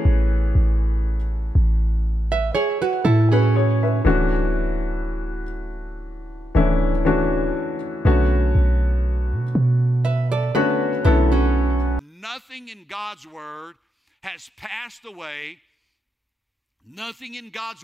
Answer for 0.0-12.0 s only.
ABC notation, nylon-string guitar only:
X:1
M:4/4
L:1/16
Q:"Swing 16ths" 1/4=60
K:Bdor
V:1 name="Nylon-string guitar"
z8 z [Be] [Gc] [FB] [EA] [CG]3 | z16 | z8 [Be] [Ad] [FB]2 [EA] [CF]3 |]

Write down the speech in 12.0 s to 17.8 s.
Nothing in God's Word has passed away, nothing in God's